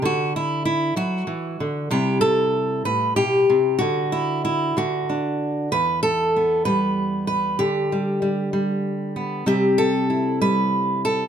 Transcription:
0.02 0.96 D3 medium
0.02 0.35 F#4 loud
0.36 0.64 E4 medium
0.65 0.96 E4 medium
0.96 1.27 F#3 medium
0.96 1.90 F#4 medium
1.27 1.58 E3 medium
1.60 1.91 D3 medium
1.91 2.84 C3 medium
1.91 3.75 G3 soft
1.91 3.76 E4 medium
1.91 2.20 G4 loud
2.21 2.84 A4 loud
2.85 3.16 A2 medium
2.85 3.16 B4 medium
3.16 3.48 B2 medium
3.16 3.79 G4 medium
3.50 3.80 C3 medium
3.79 4.75 D3 medium
3.79 4.74 F#4 loud
4.12 4.43 E4 medium
4.45 4.75 E4 medium
4.77 5.71 D3 medium
4.77 5.72 F#4 medium
5.10 5.68 D4 soft
5.72 7.60 E2 medium
5.72 6.02 B4 loud
6.03 6.65 A4 loud
6.36 7.58 B3 soft
6.65 7.59 G3 medium
6.65 7.26 B4 medium
7.27 7.59 B4 medium
7.59 9.46 D3 medium
7.59 9.15 G4 medium
7.92 8.21 G3 soft
8.22 8.53 G3 soft
8.53 9.46 G3 medium
9.16 9.46 B3 medium
9.46 11.28 C3 medium
9.46 10.40 G3 soft
9.46 11.28 C4 soft
9.46 10.09 G4 loud
9.78 10.40 A4 loud
10.10 11.28 E4 soft
10.41 11.28 G3 medium
10.41 11.04 B4 loud
11.05 11.28 A4 loud

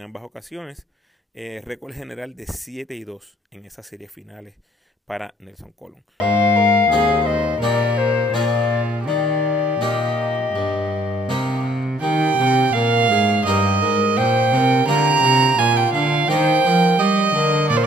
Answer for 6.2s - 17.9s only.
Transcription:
6.21 6.90 G#2 medium
6.21 6.87 G#2 medium
6.21 6.57 C5 medium
6.21 7.27 F5 loud
6.56 6.89 A#4 medium
6.90 7.60 D#2 medium
6.90 7.58 D#2 medium
6.90 7.42 C4 soft
6.90 7.43 D#4 soft
6.90 7.24 G#4 medium
6.90 7.43 G#4 soft
7.25 7.60 C5 medium
7.25 7.61 D#5 medium
7.60 8.32 A#2 medium
7.60 8.30 A#2 medium
7.60 8.30 A#3 soft
7.60 8.30 D#4 soft
7.60 8.30 G4 soft
7.60 8.31 A#4 medium
7.60 7.99 D5 medium
7.97 8.35 C5 medium
8.33 9.08 A#2 medium
8.33 9.03 A#2 soft
8.33 9.03 A#3 soft
8.33 9.05 F4 medium
8.33 9.03 F4 soft
8.33 9.04 G#4 soft
8.33 8.81 D5 medium
9.06 9.80 D#3 medium
9.06 9.77 D#3 soft
9.06 11.61 G4 medium
9.06 9.83 D5 medium
9.81 10.53 A#2 soft
9.81 10.51 A#2 soft
9.81 10.34 A#3 soft
9.81 10.34 D#4 soft
9.81 10.35 G4 soft
9.81 11.29 D#5 medium
10.55 11.30 G2 medium
10.55 11.25 G2 soft
11.29 12.01 C3 soft
11.29 11.98 C3 soft
11.29 11.82 A#3 soft
11.29 11.82 D#4 soft
11.29 11.82 G4 soft
12.01 12.35 D#3 medium
12.01 12.34 D#3 soft
12.01 12.76 G4 medium
12.01 12.75 G5 medium
12.38 12.73 C3 medium
12.38 12.71 C3 medium
12.73 13.11 A#2 medium
12.73 13.07 A#2 soft
12.73 13.09 A#4 medium
12.73 13.45 F5 medium
13.10 13.45 G#2 medium
13.10 13.43 G#2 soft
13.10 13.47 G#4 medium
13.45 13.83 G2 medium
13.45 13.78 G2 medium
13.45 13.72 A#3 soft
13.45 14.49 D#4 soft
13.45 13.83 G4 medium
13.45 14.49 A#4 soft
13.45 14.18 D#5 medium
13.82 14.19 G#2 medium
13.82 14.14 G#2 soft
13.82 14.18 A#4 medium
14.17 14.54 A#2 medium
14.17 14.49 A#2 medium
14.17 14.52 C5 medium
14.17 14.87 G5 medium
14.52 14.87 C3 medium
14.52 14.84 C3 soft
14.52 14.58 C5 medium
14.57 14.87 A#4 medium
14.87 15.22 D3 medium
14.87 15.20 D3 medium
14.87 16.25 A#3 soft
14.87 16.26 F4 soft
14.87 15.59 G4 medium
14.87 16.26 A#4 soft
14.87 15.60 A#5 loud
15.23 15.58 C3 medium
15.23 15.55 C3 medium
15.58 15.93 A#2 medium
15.58 15.91 A#2 medium
15.58 16.30 F4 medium
15.58 15.78 G#5 medium
15.77 15.93 G5 medium
15.93 16.26 D3 medium
15.93 16.29 D3 medium
15.93 16.30 F5 medium
16.29 16.64 D#3 medium
16.29 16.61 D#3 medium
16.29 16.61 A#3 soft
16.29 17.67 D#4 soft
16.29 17.67 A#4 soft
16.29 16.63 C5 medium
16.29 17.00 G5 medium
16.63 16.99 F3 medium
16.63 16.96 F3 medium
16.63 16.98 A#4 medium
16.63 16.68 C5 medium
16.99 17.31 G3 medium
16.99 17.34 G3 medium
16.99 17.34 G4 medium
16.99 17.69 D#5 medium
17.34 17.66 D3 soft
17.34 17.71 D3 medium
17.34 17.69 A#4 medium
17.69 17.87 A#2 medium
17.69 17.87 A#2 soft
17.69 17.87 A#4 medium
17.69 17.78 D5 medium
17.76 17.85 C5 medium

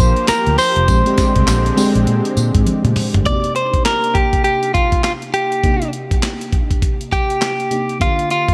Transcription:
0.00 0.12 A#1 loud
0.00 0.86 F3 medium
0.00 0.86 A#3 medium
0.00 0.90 A#3 medium
0.00 0.88 D4 medium
0.00 0.90 F4 medium
0.00 0.19 G4 medium
0.00 3.22 G4 medium
0.00 0.91 A#4 loud
0.00 0.28 C5 loud
0.16 closed hi-hat medium
0.28 0.58 A#4 loud
0.28 muted fingered electric bass stroke soft
0.28 snare loud
0.28 clap medium
0.28 closed hi-hat medium
0.28 tambourine medium
0.46 0.55 D2 medium
0.46 closed hi-hat medium
0.58 2.62 C5 medium
0.58 open hi-hat medium
0.58 tambourine medium
0.76 0.85 F1 medium
0.76 closed hi-hat medium
0.88 1.01 A#1 loud
0.88 3.24 D3 medium
0.88 0.99 G#3 medium
0.88 3.24 G#3 medium
0.88 0.99 C4 medium
0.88 3.24 C4 medium
0.88 1.00 D4 medium
0.88 1.00 G4 medium
0.88 kick loud
0.88 closed hi-hat medium
0.88 tambourine medium
1.06 1.51 G#3 medium
1.06 1.51 C4 medium
1.06 1.51 D4 medium
1.06 1.51 G4 medium
1.06 closed hi-hat medium
1.18 kick loud
1.18 snare medium
1.18 closed hi-hat medium
1.18 tambourine medium
1.36 1.44 C2 medium
1.36 kick medium
1.36 closed hi-hat medium
1.47 1.69 A#1 medium
1.47 snare loud
1.47 clap medium
1.47 closed hi-hat medium
1.47 tambourine medium
1.66 closed hi-hat medium
1.77 2.56 G#3 loud
1.77 2.56 C4 medium
1.77 2.56 D4 medium
1.77 2.56 G4 loud
1.77 open hi-hat medium
1.77 tambourine medium
1.95 2.04 A#1 loud
1.95 closed hi-hat medium
2.07 2.20 A#2 medium
2.07 closed hi-hat medium
2.25 closed hi-hat medium
2.37 2.50 A#2 loud
2.37 closed hi-hat medium
2.37 tambourine medium
2.54 2.63 G#2 medium
2.54 kick medium
2.54 closed hi-hat medium
2.66 closed hi-hat medium
2.66 high tom medium
2.84 2.93 A#2 loud
2.84 closed hi-hat medium
2.84 mid tom medium
2.96 mid tom medium
2.96 open hi-hat medium
3.14 3.23 G1 medium
3.14 closed hi-hat soft
3.14 floor tom loud
3.25 5.59 C3 medium
3.25 5.59 A#3 medium
3.25 5.60 D4 medium
3.25 5.60 D#4 medium
3.25 3.34 F#4 medium
3.25 3.54 D5 loud
3.25 kick loud
3.25 closed hi-hat medium
3.34 5.63 G4 medium
3.44 closed hi-hat medium
3.56 3.85 C5 medium
3.56 closed hi-hat medium
3.74 kick medium
3.74 closed hi-hat medium
3.85 4.16 A#4 medium
3.85 snare loud
3.85 clap medium
3.85 closed hi-hat medium
4.04 closed hi-hat medium
4.15 4.43 G4 medium
4.15 kick loud
4.15 closed hi-hat medium
4.33 kick medium
4.33 closed hi-hat medium
4.44 4.74 G4 medium
4.44 closed hi-hat medium
4.63 closed hi-hat medium
4.74 5.03 F4 medium
4.74 kick medium
4.74 closed hi-hat medium
4.92 kick medium
4.92 closed hi-hat medium
5.04 5.12 F4 medium
5.04 snare medium
5.04 clap medium
5.04 closed hi-hat medium
5.22 closed hi-hat soft
5.34 5.89 G4 medium
5.34 closed hi-hat medium
5.52 closed hi-hat soft
5.63 7.67 C3 medium
5.63 7.68 A#3 medium
5.63 7.68 D4 medium
5.63 7.68 D#4 medium
5.63 7.68 G4 medium
5.63 kick loud
5.63 closed hi-hat medium
5.82 closed hi-hat medium
5.93 closed hi-hat medium
6.11 kick medium
6.11 closed hi-hat medium
6.23 snare loud
6.23 clap medium
6.23 closed hi-hat medium
6.41 closed hi-hat medium
6.53 kick medium
6.53 closed hi-hat medium
6.71 kick medium
6.71 closed hi-hat soft
6.82 kick medium
6.82 closed hi-hat medium
7.01 closed hi-hat medium
7.12 7.97 G4 medium
7.12 kick medium
7.12 closed hi-hat medium
7.30 closed hi-hat medium
7.42 snare loud
7.42 clap medium
7.42 closed hi-hat medium
7.60 closed hi-hat soft
7.71 8.01 C3 soft
7.71 7.99 A#3 soft
7.71 7.99 D4 soft
7.71 8.01 D#4 soft
7.71 8.00 G4 soft
7.71 closed hi-hat medium
7.89 closed hi-hat soft
7.99 8.53 D3 medium
7.99 8.53 A#3 medium
7.99 8.53 D4 medium
7.99 8.53 F4 medium
7.99 8.30 F4 medium
7.99 8.53 G4 medium
7.99 kick loud
7.99 closed hi-hat medium
8.19 closed hi-hat medium
8.30 8.53 F4 medium
8.30 closed hi-hat medium
8.48 kick medium
8.48 closed hi-hat medium

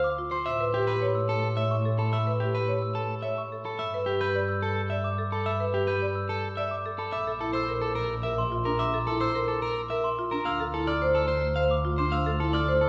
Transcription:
0.00 0.31 D2 soft
0.04 0.22 D6 medium
0.19 0.36 F4 medium
0.31 0.50 C5 medium
0.31 0.50 C6 medium
0.46 3.64 A2 medium
0.46 0.64 E5 medium
0.46 0.64 E6 medium
0.60 0.78 B4 medium
0.74 0.92 G4 medium
0.87 1.06 B4 medium
1.02 1.20 C#5 medium
1.15 1.33 E6 medium
1.29 1.47 A4 medium
1.57 1.75 C#5 medium
1.57 1.75 E5 medium
1.71 1.89 C#6 medium
1.85 2.03 A4 medium
1.99 2.17 A4 soft
1.99 2.17 B5 medium
2.13 2.31 E5 medium
2.13 2.31 E6 medium
2.27 2.45 B4 soft
2.40 2.58 G4 soft
2.40 2.59 G4 medium
2.55 2.73 B4 medium
2.68 2.86 C#5 soft
2.82 3.00 E6 soft
2.95 3.14 A4 medium
3.22 3.42 C#5 soft
3.22 3.41 E5 soft
3.38 3.56 C#6 medium
3.52 3.70 A4 soft
3.65 3.84 A4 soft
3.65 3.84 B5 soft
3.79 6.98 G2 medium
3.79 3.97 E5 medium
3.79 3.98 E6 medium
3.94 4.12 B4 medium
4.06 4.25 G4 medium
4.21 4.39 B4 medium
4.21 4.39 G6 medium
4.35 4.53 D5 soft
4.49 4.67 E6 medium
4.62 4.81 A4 medium
4.90 5.09 D5 soft
4.90 5.08 E5 soft
5.04 5.23 D6 medium
5.18 5.36 A4 medium
5.32 5.50 A4 medium
5.32 5.50 B5 medium
5.46 5.64 E5 medium
5.46 5.64 E6 medium
5.60 5.78 B4 medium
5.74 5.92 G4 medium
5.87 6.06 B4 medium
5.87 6.06 G6 medium
6.02 6.20 D5 medium
6.15 6.34 E6 medium
6.29 6.47 A4 medium
6.57 6.76 D5 medium
6.57 6.75 E5 medium
6.71 6.89 D6 medium
6.86 7.03 A4 medium
6.99 7.17 A4 medium
6.99 7.17 B5 medium
7.12 10.31 A#1 medium
7.12 7.31 E5 medium
7.12 7.31 D6 medium
7.27 7.45 A4 medium
7.41 7.59 E4 medium
7.41 7.53 A4 medium
7.53 7.72 C5 medium
7.53 7.73 E6 medium
7.69 7.87 A#4 medium
7.81 7.95 A4 medium
7.81 8.00 D6 medium
7.95 8.14 A#4 medium
8.23 8.42 A#4 medium
8.23 8.42 E5 medium
8.38 8.56 C6 medium
8.52 8.70 F4 medium
8.65 8.84 D4 medium
8.65 8.84 A#4 medium
8.65 8.84 A#5 medium
8.79 8.97 E5 medium
8.79 8.98 D6 medium
8.94 9.12 A4 medium
9.07 9.26 E4 medium
9.07 9.20 A4 medium
9.21 9.39 C5 medium
9.21 9.39 E6 medium
9.35 9.53 A#4 medium
9.48 9.62 A4 medium
9.48 9.67 D6 medium
9.62 9.81 A#4 medium
9.90 10.09 A#4 medium
9.90 10.08 E5 medium
10.04 10.22 C6 medium
10.19 10.37 F4 medium
10.31 10.50 D4 medium
10.31 10.50 A#4 medium
10.31 10.50 A#5 medium
10.45 12.89 D2 medium
10.45 10.64 F5 medium
10.45 10.64 E6 medium
10.60 10.78 A4 medium
10.74 10.92 E4 medium
10.74 10.92 A4 medium
10.87 11.06 D5 medium
10.87 11.06 F6 medium
11.02 11.20 C5 medium
11.15 11.27 A4 medium
11.15 11.34 E6 medium
11.28 11.47 C5 medium
11.56 11.75 C5 medium
11.56 11.75 F5 medium
11.71 11.89 D6 medium
11.85 12.03 F4 medium
11.98 12.17 D4 medium
11.98 12.17 C5 medium
11.98 12.17 C6 medium
12.12 12.31 F5 medium
12.12 12.31 E6 medium
12.26 12.45 A4 medium
12.40 12.59 E4 medium
12.40 12.58 A4 medium
12.53 12.72 D5 medium
12.53 12.73 F6 medium
12.68 12.86 C5 medium
12.81 12.89 A4 medium
12.81 12.89 E6 medium

